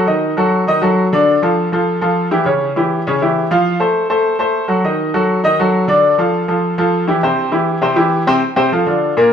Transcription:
0.07 D#3 D#4 D#5
0.37 F#3 F#4 A4
0.67 D#3 D#4 D#5
0.81 F#3 F#4 A4
1.13 D3 D4 D5
1.42 F3 F4 A4
1.72 F3 F4 A4
2.01 F3 F4 A4
2.31 E3 E4 G4
2.45 C#3 C#4 C#5
2.76 E3 E4 G4
3.07 C#3 C#4 C#5
3.22 E3 E4 G4
3.51 F3 F4 F5
3.80 A3 A4 C5
4.10 A3 A4 C5
4.39 A3 A4 C5
4.68 F#3 F#4 A4
4.84 D#3 D#4 D#5
5.14 F#3 F#4 A4
5.44 D#3 D#4 D#5
5.59 F#3 F#4 A4
5.88 D3 D4 D5
6.18 F3 F4 A4
6.48 F3 F4 A4
6.78 F3 F4 A4
7.08 E3 E4 G4
7.23 C3 C4 C5
7.52 E3 E4 G4
7.82 C3 C4 C5
7.96 E3 E4 G4
8.27 C3 C4 C5
8.56 C3 C4 C5
8.72 F3 F4 A4
8.87 D3 D4 F4
9.17 A#2 A#3 A#4

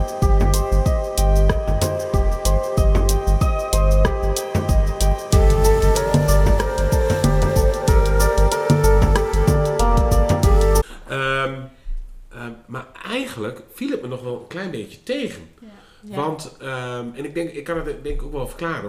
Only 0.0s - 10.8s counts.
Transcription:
Already playing: G4 C5 D#5 G5
0.08 cabasa
0.22 G1 G4, kick, cabasa
0.40 frame drum, cabasa
0.54 C5, closed hi-hat, cabasa
0.72 G1, cabasa
0.86 D#5, kick, cabasa
1.04 cabasa
1.18 G1 G5, closed hi-hat, cabasa
1.36 cabasa
1.49 D#5, kick, cross-stick, cabasa
1.67 G1, frame drum, cabasa
1.82 C5, closed hi-hat, frame drum, cabasa
2.00 cabasa
2.13 F1 G4, kick, cabasa
2.32 cabasa
2.45 G1 C5, closed hi-hat, cabasa
2.63 cabasa
2.77 G1 D#5, kick, cabasa
2.95 frame drum, cabasa
3.09 G5, closed hi-hat, cabasa
3.27 G1, cabasa
3.41 D#5, kick, cabasa
3.59 cabasa
3.73 G1 C5, closed hi-hat, cabasa
3.91 cabasa
4.05 G4, kick, cross-stick, cabasa
4.23 G1, cabasa
4.36 G5, closed hi-hat, cabasa
4.55 frame drum, cabasa
4.69 G1 D#5, kick, cabasa
4.87 cabasa
5.01 G1 G5, closed hi-hat, cabasa
5.18 cabasa
5.32 G1 G4 A4, kick, closed hi-hat, impact, cabasa
5.50 closed hi-hat, cabasa
5.64 A4, cabasa
5.82 G1, closed hi-hat, cabasa
5.96 A#4 C#5, closed hi-hat, cabasa
6.09 D5
6.14 closed hi-hat, low conga, cabasa
6.28 G1 D5, cabasa
6.46 kick, frame drum, cabasa
6.59 A#4 C5, cross-stick, closed hi-hat, cabasa
6.78 G1, closed hi-hat, cabasa
6.92 A4, kick, cabasa
7.10 closed hi-hat, frame drum, cabasa
7.24 F1 G4, closed hi-hat, low conga, cabasa
7.42 closed hi-hat, frame drum, cabasa
7.56 G1 A4, kick, cabasa
7.74 closed hi-hat, cabasa
7.87 G1 A4 A#4, kick, closed hi-hat, cabasa
7.99 A#4
8.06 closed hi-hat, cabasa
8.20 D5, cabasa
8.37 G1, closed hi-hat, cabasa
8.51 A4 A#4, closed hi-hat, cabasa
8.70 closed hi-hat, low conga, cabasa
8.83 G1 A4, cabasa
9.02 kick, frame drum, cabasa
9.15 G4, cross-stick, closed hi-hat, cabasa
9.33 G1, closed hi-hat, cabasa
9.47 D5, kick, low conga, cabasa
9.65 closed hi-hat, cabasa
9.79 F1 A#3, closed hi-hat, cabasa
9.97 kick, closed hi-hat, cabasa
10.11 G1 D5, kick, cabasa
10.29 closed hi-hat, frame drum, cabasa
10.43 G1 G4 G#4, kick, closed hi-hat, cabasa
10.56 A4
10.61 closed hi-hat, cabasa
10.75 A4, cabasa

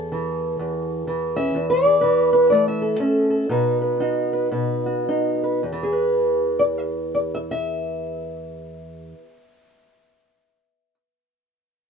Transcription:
Already playing: E2 A4
0.12 E3
0.59 E2
1.07 E3
1.36 C#4 E5
1.55 E2
1.70 D5
1.86 G#4
2.01 E3 B4
2.33 B4
2.50 A3 D5
2.68 E5
2.82 A4
3.00 C#4 A4
3.30 A4
3.49 B2 D#4 F#4 B4
3.82 B4
4.00 D#4 F#4
4.33 B4
4.51 B2 B4
4.86 F#4
5.09 D#4
5.43 B4
5.63 E2
5.72 E3
5.83 G#4
5.93 B4
6.59 D5
6.78 E5
7.15 D5
7.35 E5
7.51 E5

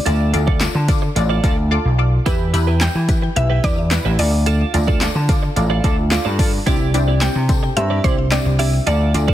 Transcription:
Already playing: D5
0.06 D2 F4 A4 D5, closed hi-hat, tambourine
0.33 D2 F4 A4 D5, muted clean electric guitar stroke, closed hi-hat, tambourine
0.47 F4 A4 D5, kick
0.61 F4 A4 D5, muted clean electric guitar stroke, snare, clap, closed hi-hat, tambourine
0.75 D3, muted clean electric guitar stroke
0.88 F4 A4 D5, kick, closed hi-hat, tambourine
1.02 muted clean electric guitar stroke
1.16 A1 F4 A4 D5, muted clean electric guitar stroke, closed hi-hat, tambourine
1.29 F4 A4 D5
1.43 F4 A4 D5, kick, closed hi-hat, tambourine
1.57 muted clean electric guitar stroke
1.71 F4 A4 D5
1.85 B1
1.98 F4 A4 D5
2.26 E2 E4 G4 B4, kick, closed hi-hat, tambourine
2.53 E2 E4 G4 B4, muted clean electric guitar stroke, closed hi-hat, tambourine
2.67 E4 G4 B4
2.81 E4 G4 B4 G5, snare, clap, closed hi-hat, tambourine
2.95 E3, muted clean electric guitar stroke
3.09 E4 G4 B4, kick, closed hi-hat, tambourine
3.22 muted clean electric guitar stroke
3.36 B1 E4 G4 B4 E5, muted clean electric guitar stroke, closed hi-hat
3.50 E4 G4 B4
3.64 E2 E4 G4 B4 D5, kick, closed hi-hat, tambourine
3.91 E4 G4 B4, muted clean electric guitar stroke, snare, clap, closed hi-hat, tambourine
4.05 A1 E4 G4 B4
4.19 D2 F4 A4 D5, open hi-hat, tambourine
4.33 muted clean electric guitar stroke
4.46 F4 A4 D5, closed hi-hat, tambourine
4.74 D2 F4 A4 D5, muted clean electric guitar stroke, closed hi-hat, tambourine
4.88 F4 A4 D5, kick
5.01 F4 A4 D5, muted clean electric guitar stroke, snare, clap, closed hi-hat, tambourine
5.15 D3, muted clean electric guitar stroke
5.29 F4 A4 D5, kick, closed hi-hat, tambourine
5.43 muted clean electric guitar stroke
5.56 A1 F4 A4 D5, muted clean electric guitar stroke, closed hi-hat, tambourine
5.70 F4 A4 D5
5.84 D2 F4 A4 D5, kick, closed hi-hat, tambourine
5.98 muted clean electric guitar stroke
6.11 F4 A4 D5, muted clean electric guitar stroke, snare, clap, closed hi-hat, tambourine
6.25 G2 F4 A4 D5
6.39 F4 A4 D5, kick, open hi-hat, tambourine
6.53 muted clean electric guitar stroke
6.66 C2 C4 D4 E4 G4 D5, kick, closed hi-hat, tambourine
6.94 C2 C4 D4 E4 G4 D5, muted clean electric guitar stroke, closed hi-hat, tambourine
7.08 E4 G4 D5
7.21 C4 D4 E4 G4 D5 G5, muted clean electric guitar stroke, snare, clap, closed hi-hat, tambourine
7.35 C3, muted clean electric guitar stroke
7.49 C4 D4 E4 G4 A4, kick, closed hi-hat, tambourine
7.63 muted clean electric guitar stroke
7.77 G2 C4 D4 E4 G4 C5 E5, muted clean electric guitar stroke, closed hi-hat
7.90 E4 G4 D5
8.04 C2 C4 D4 E4 G4 C5 D5, kick, closed hi-hat, tambourine
8.18 muted clean electric guitar stroke
8.31 C4 D4 E4 G4 D5, muted clean electric guitar stroke, snare, clap, closed hi-hat, tambourine
8.45 C2, muted clean electric guitar stroke
8.59 C4 D4 E4 G4 D5 E5, open hi-hat, tambourine
8.73 muted clean electric guitar stroke
8.87 D2 F4 A4 D5, closed hi-hat, tambourine
9.14 D2 F4 A4 D5, closed hi-hat, tambourine
9.28 F4 A4 D5, kick

